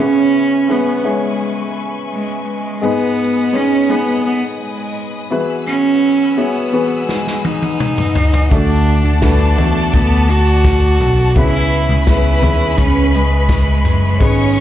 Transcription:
Already playing: B3 C#4
0.00 C#3 C#4 E4 G#4 B4 E5 G#5 C#6
0.68 B3 C#4 E4 G#4 B4
1.04 G#3 B3 C#4 E4 G#4 C#5
2.13 G#3
2.48 G#3
2.81 G#2 G#3 B3 D#4 G#4 B4 D#5 G#5 D#6
3.52 G#3 B3 C#4 D#4 G#4 C#5
3.88 G#3 B3 D#4 G#4 B4
4.26 B3
4.62 G#3
5.30 E3 B3 E4 F#4 G#4 B4 F#5 G#5 E6
5.67 C#4
6.37 B3 E4 F#4 G#4 C#5
6.72 E3 B3 F#4 G#4 B4
7.09 G#3, snare
7.27 snare
7.45 D#4, high tom
7.62 high tom
7.80 mid tom
7.98 mid tom
8.15 floor tom
8.33 floor tom
8.51 D2 D3 A3 D4 F#4 A4 D5 A5 D6, kick, closed hi-hat
8.86 closed hi-hat
9.05 D2
9.22 A3 D4 F#4 A4 B4, kick, snare, closed hi-hat
9.56 E2 A3 D4 E4 A4 D5, closed hi-hat, floor tom
9.64 F#4
9.93 D2 B3, kick, closed hi-hat
10.30 F#4, closed hi-hat
10.64 kick, snare, closed hi-hat
11.00 B1, closed hi-hat, floor tom
11.35 C#2 C#3 B3 C#4 E4 G#4 B4 E5 G#5 B5 C#6, kick, closed hi-hat
11.71 closed hi-hat
11.89 C#2
12.06 B3 C#4 E4 G#4 B4, kick, snare, closed hi-hat
12.42 D#2 B3 C#4 E4 G#4 B4, closed hi-hat, floor tom
12.77 C#2 C#4, kick, closed hi-hat
13.14 G#3, closed hi-hat
13.49 kick, snare, closed hi-hat
13.85 F#1, closed hi-hat, floor tom
14.19 G#1 G#2 G#3 B3 C#4 D#4 G#4 B4 C#5 D#5 C#6 D#6, kick, closed hi-hat
14.56 closed hi-hat

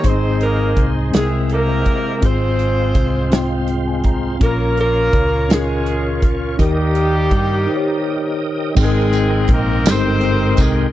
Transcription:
0.03 G#1 G#2 G#3 B3 D#4 G#4 C5 D#5 C6, kick, closed hi-hat
0.07 C4 D#4 G#4 C5
0.41 A#4, closed hi-hat
0.45 A#3 A#4
0.76 C2, kick, closed hi-hat
1.12 C2 C3 G#3 C4 C#4 A#4 E5 G5 A#5, snare, closed hi-hat
1.16 G#3 E4 G#4
1.49 A#3 E4 G4 A#4, closed hi-hat
1.86 kick, closed hi-hat
2.21 G#1 G#2 C4 F4 G#4 C5 F5 C6, kick, closed hi-hat
2.26 C5
2.59 closed hi-hat
2.95 C2, kick, closed hi-hat
3.31 C4 F4 G5, snare, closed hi-hat
3.68 G5, closed hi-hat
3.88 G#5
4.04 A#5, kick, closed hi-hat
4.40 A#1 A#2 A#3 C#4 F4 A4 A#4 C#5 C#6, kick, closed hi-hat
4.49 A#4
4.77 A#3 C#4 F4 A#4, closed hi-hat
5.13 C#2, kick, closed hi-hat
5.48 C#4 F4 A#4, snare, closed hi-hat
5.52 G#3 C#4 G#4
5.86 closed hi-hat
6.22 kick, closed hi-hat
6.58 D#2 D#3 G3 A#3 D#4 G4 A#4 D#5 G5 D#6, kick, closed hi-hat
6.95 closed hi-hat
7.31 G2, kick, closed hi-hat
7.66 D#4 G4 C5
7.76 C#5
8.75 G#1 G#2 G#3 C4 D#4 G#4 A#4 D#5 G5 C6, kick, crash, tambourine
8.80 G#3 C4 D#4 G#4
8.85 A#4
9.13 closed hi-hat, tambourine
9.48 A#1, kick, closed hi-hat
9.53 A#3 A#4
9.85 G1 G#3 C4 D#4 G4 A4 C5, snare, closed hi-hat, tambourine
9.94 A#4
10.21 closed hi-hat
10.57 C2 G#3 G#4, kick, closed hi-hat, tambourine

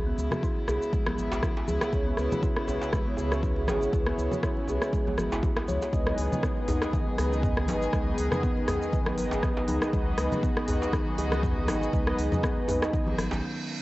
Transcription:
Already playing: C#2 C#3 G#3 B3 E4
0.06 B3
0.18 C#2, muted conga, cabasa
0.31 F#4, cross-stick, high conga, low conga, cabasa
0.43 E4, kick, cabasa
0.56 muted conga
0.68 B1 G#4, cross-stick, djembe tone, cabasa
0.82 cabasa
0.93 G#3, kick, muted conga, cabasa
1.07 B3, cross-stick, djembe tone, high conga
1.18 G#1, high conga, cabasa
1.32 G#1 F#4, djembe slap, muted conga, cabasa
1.43 E4, kick, cross-stick, djembe tone, high conga, cabasa
1.57 djembe slap
1.68 C#2 G#4, high conga, cabasa
1.81 cross-stick, djembe slap, muted conga, cabasa
1.92 C#2 C#4 E4 G#4 B4 C#5, kick, high conga, cabasa
2.07 B3
2.17 C#2, cross-stick, muted conga, cabasa
2.32 F#4, high conga, low conga, cabasa
2.43 E4, kick, cabasa
2.56 cross-stick, muted conga
2.68 B1 G#4, djembe tone, cabasa
2.81 djembe slap, cabasa
2.92 G#3, kick, cross-stick, muted conga, djembe tone, cabasa
3.07 B3
3.17 C#2 C#4 E4 G#4 B4 C#5, djembe tone, cabasa
3.31 F#4, cross-stick, muted conga, high conga, cabasa
3.43 E4, kick, high conga, cabasa
3.56 djembe tone
3.67 G#1 G#4, cross-stick, djembe slap, high conga, cabasa
3.81 muted conga, cabasa
3.93 C#2 C#4 E4 G#4 B4 C#5, kick, high conga, cabasa
4.06 B3, cross-stick
4.18 C#2, muted conga, cabasa
4.31 F#4, high conga, low conga, cabasa
4.43 E4, kick, cross-stick, cabasa
4.57 muted conga
4.68 B1 G#4, djembe tone, cabasa
4.82 cross-stick, cabasa
4.93 G#3, kick, muted conga, cabasa
5.07 B3, high conga, djembe tone
5.18 G#1 F#4, cross-stick, high conga, cabasa
5.31 G#1 E4, muted conga, djembe slap, cabasa
5.43 F#4, kick, djembe tone, high conga, cabasa
5.57 cross-stick, djembe slap
5.68 C#2 C#5, high conga, cabasa
5.82 muted conga, djembe slap, cabasa
5.93 C#2 D#3 G#3 B3 D#4 G#4 B4 D#5, kick, high conga, cabasa
6.07 F#3, cross-stick
6.18 C#2, open hi-hat, muted conga, cabasa
6.32 C#4, high conga, low conga, cabasa
6.43 B3, kick, cross-stick, cabasa
6.57 muted conga
6.68 B1 D#4, mid tom, open hi-hat, djembe tone, cabasa
6.82 cross-stick, djembe slap, cabasa
6.93 D#3, kick, muted conga, djembe tone, cabasa
7.07 F#3
7.18 C#2 B3 D#4 G#4 B4 D#5, cross-stick, open hi-hat, djembe tone, cabasa
7.31 C#4, muted conga, high conga, cabasa
7.42 B3, kick, mid tom, high conga, cabasa
7.57 cross-stick, djembe tone
7.68 G#1 D#4, open hi-hat, djembe slap, high conga, cabasa
7.82 muted conga, cabasa
7.93 C#2 G#3 B3 D#4 G#4 B4 D#5, kick, cross-stick, high conga, cabasa
8.07 F#3
8.18 C#2, open hi-hat, muted conga, cabasa
8.32 C#4, cross-stick, mid tom, high conga, low conga, cabasa
8.43 B3, kick, cabasa
8.57 muted conga
8.68 B1 D#4, cross-stick, mid tom, open hi-hat, djembe tone, cabasa
8.82 cabasa
8.92 D#3, kick, muted conga, cabasa
9.06 F#3, cross-stick, high conga, djembe tone
9.17 G#1 B3 D#4 G#4 B4 D#5, open hi-hat, high conga, cabasa
9.31 G#1 C#4, djembe slap, muted conga, cabasa
9.43 B3, kick, cross-stick, high conga, djembe tone, cabasa
9.57 djembe slap
9.68 C#2 D#4, open hi-hat, high conga, cabasa
9.81 cross-stick, muted conga, djembe slap, cabasa
9.93 C#2 G#3 B3 D#4 F#4 G#4 B4 D#5, kick, high conga, cabasa
10.07 F#3
10.18 C#2, cross-stick, open hi-hat, muted conga, cabasa
10.32 C#4, high conga, low conga, cabasa
10.43 B3, kick, cabasa
10.57 cross-stick, muted conga
10.68 B1 D#4, mid tom, open hi-hat, djembe tone, cabasa
10.82 djembe slap, cabasa
10.93 D#3, kick, cross-stick, muted conga, djembe tone, cabasa
11.07 F#3
11.18 C#2 B3 D#4 G#4 B4 D#5, open hi-hat, djembe tone, cabasa
11.32 C#4, cross-stick, muted conga, high conga, cabasa
11.43 B3, kick, mid tom, high conga, cabasa
11.58 djembe tone
11.67 G#1 D#4, cross-stick, open hi-hat, djembe slap, high conga, cabasa
11.81 muted conga, cabasa
11.93 C#2 G#3 B3 D#4 G#4 B4 D#5, kick, high conga, low conga, cabasa
12.07 F#3, cross-stick
12.18 C#2, open hi-hat, muted conga, cabasa
12.32 C#4, mid tom, high conga, low conga, cabasa
12.43 B3, kick, cross-stick, cabasa
12.57 muted conga
12.68 B1 D#4, mid tom, open hi-hat, djembe tone, cabasa
12.82 cross-stick, djembe slap, cabasa
12.93 D#3, kick, reverse cymbal, muted conga, cabasa
13.07 F#3, high conga, djembe tone
13.18 G#1, cross-stick, open hi-hat, high conga, cabasa
13.31 G#1 C#4, djembe slap, muted conga, cabasa

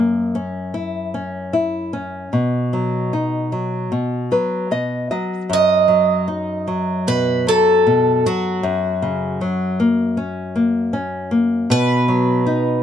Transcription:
Already playing: F#2 A#3
0.35 C#4
0.74 E4
1.14 C#4
1.53 E4
1.93 C#4
2.33 B2
2.73 F#3
3.13 D#4
3.52 F#3
3.92 B2
4.32 F#3 B4
4.71 B2 D#5
5.11 F#3 D#5
5.50 F#2 D#5
5.88 F#3
6.28 D#4
6.67 F#3
7.07 B2 B4
7.47 F#3 A4
7.87 B2
8.26 F#3 F#4
8.63 F#2
9.02 C#3
9.41 F#3
9.80 A#3
10.17 C#4
10.56 A#3
10.93 C#4
11.31 A#3
11.70 B2 B4
12.08 F#3
12.46 D#4

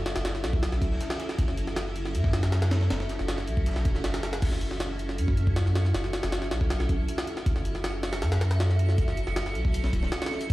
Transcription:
Already playing: F#1 C#4 E4 F#4 A4 E5
0.06 snare, closed hi-hat
0.16 F#1, snare, closed hi-hat
0.25 snare, closed hi-hat
0.35 snare
0.44 B1, snare, closed hi-hat
0.53 kick
0.62 snare, closed hi-hat
0.72 snare
0.82 kick, closed hi-hat
0.92 snare
1.00 snare, closed hi-hat
1.10 snare, closed hi-hat
1.20 snare, closed hi-hat
1.29 snare, closed hi-hat
1.38 F#1 C#4 E4 F#4 A4 E5, kick, closed hi-hat
1.48 snare
1.57 closed hi-hat
1.67 snare
1.76 snare, closed hi-hat
1.87 closed hi-hat
1.96 closed hi-hat
2.05 snare, closed hi-hat
2.15 F#2, closed hi-hat
2.24 kick, snare
2.33 snare, closed hi-hat
2.43 snare, closed hi-hat
2.52 snare, closed hi-hat
2.62 snare, closed hi-hat
2.71 snare, closed hi-hat
2.81 snare
2.90 F#1 C#4 E4 F#4 A4 E5, snare, closed hi-hat
3.00 snare
3.09 snare, closed hi-hat
3.19 F#1, snare
3.28 snare, closed hi-hat
3.38 snare
3.47 B1, closed hi-hat
3.57 kick
3.66 snare, closed hi-hat
3.71 snare, closed hi-hat
3.76 snare, closed hi-hat
3.85 E1, kick, closed hi-hat
3.95 snare
4.04 F#1, snare, closed hi-hat
4.14 snare, closed hi-hat
4.23 snare, closed hi-hat
4.33 snare, closed hi-hat
4.42 F#1 C#4 E4 F#4 A4 E5 C#7, kick, closed hi-hat, crash
4.52 snare
4.61 closed hi-hat
4.71 snare
4.80 snare, closed hi-hat
4.99 closed hi-hat
5.09 snare
5.18 F#2, closed hi-hat
5.28 kick
5.37 closed hi-hat
5.47 kick
5.56 snare, closed hi-hat
5.66 snare
5.75 snare, closed hi-hat
5.85 snare
5.94 F#1 C#4 E4 F#4 A4 E5, snare, closed hi-hat
6.04 snare
6.13 snare, closed hi-hat
6.23 F#1, snare, closed hi-hat
6.32 snare, closed hi-hat
6.42 snare
6.51 B1, snare, closed hi-hat
6.61 kick
6.70 snare, closed hi-hat
6.80 snare
6.89 kick, closed hi-hat
7.08 closed hi-hat
7.18 snare
7.27 closed hi-hat
7.37 snare
7.46 F#1 C#4 E4 F#4 A4 E5, kick, closed hi-hat
7.56 snare
7.65 closed hi-hat
7.75 snare
7.84 snare, closed hi-hat
8.03 snare, closed hi-hat
8.13 snare, closed hi-hat
8.22 F#2, snare, closed hi-hat
8.32 snare, closed hi-hat
8.41 snare, closed hi-hat
8.51 snare, closed hi-hat
8.60 snare, closed hi-hat
8.70 snare
8.79 closed hi-hat
8.89 snare
8.98 F#1 C#4 E4 F#4 A4 E5, kick, closed hi-hat
9.08 snare
9.17 closed hi-hat
9.27 F#1, snare
9.36 snare, closed hi-hat
9.46 snare
9.55 B1, closed hi-hat
9.65 kick
9.74 closed hi-hat
9.84 snare
9.93 kick, closed hi-hat
10.03 snare
10.12 snare, closed hi-hat
10.22 snare, closed hi-hat
10.26 snare, closed hi-hat
10.31 snare
10.41 closed hi-hat

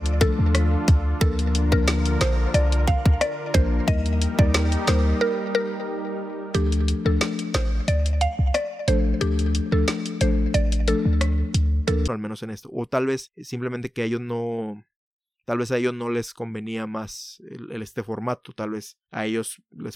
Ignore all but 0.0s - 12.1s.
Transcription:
Already playing: D2 D3 D4 F4 A4
0.06 closed hi-hat
0.21 F3 A3 D4 A4, kick, closed hi-hat
0.39 D#2
0.55 cross-stick, closed hi-hat
0.88 D2, kick, closed hi-hat
1.21 D2 D3 F3 A#3 D4 A4 A#4, kick, closed hi-hat
1.39 closed hi-hat
1.55 closed hi-hat
1.72 F3 A#3 D4 A#4, kick
1.88 snare, closed hi-hat
2.06 closed hi-hat
2.21 A#1 C5, snare, closed hi-hat
2.54 C2 D5, closed hi-hat
2.72 closed hi-hat
2.87 F5, kick, closed hi-hat
3.05 D2, kick
3.21 D5, cross-stick, closed hi-hat
3.54 A#1 F3 A#3 D4 A#4 C5, kick, closed hi-hat
3.87 D#2 G3 A#3 D#4 G4 A#4 D#5, kick, closed hi-hat
4.06 closed hi-hat
4.22 closed hi-hat
4.38 D#2 G3 A#3 D#4 A#4 D5, kick
4.54 cross-stick, snare, closed hi-hat
4.72 closed hi-hat
4.87 D2 G3 A#3 D#4 A#4 C5, snare, closed hi-hat
5.21 A#4
5.55 A#4
6.54 D2 F3 A3 D4 G4 A4, closed hi-hat
6.72 closed hi-hat
6.88 closed hi-hat
7.05 D2 F3 A3 D4 A4
7.21 snare, closed hi-hat
7.39 closed hi-hat
7.54 A1 C5, snare, closed hi-hat
7.88 D2 D5, closed hi-hat
8.06 closed hi-hat
8.21 F5, closed hi-hat
8.39 C2
8.54 D5, cross-stick, closed hi-hat
8.88 A1 F3 A3 D4 A4 C5, closed hi-hat
9.21 D2 F3 A3 D4 G4 A4, closed hi-hat
9.39 closed hi-hat
9.55 closed hi-hat
9.72 D2 F3 A3 D4 A4
9.88 snare, closed hi-hat
10.06 closed hi-hat
10.21 A1 F3 A3 D4 A4 C5, closed hi-hat
10.54 A1 D5, closed hi-hat
10.72 closed hi-hat
10.88 F3 A3 D4 A4, closed hi-hat
11.05 D2
11.21 cross-stick, closed hi-hat
11.54 D2, closed hi-hat
11.88 D2 F3 A#3 D4 A4 A#4, closed hi-hat

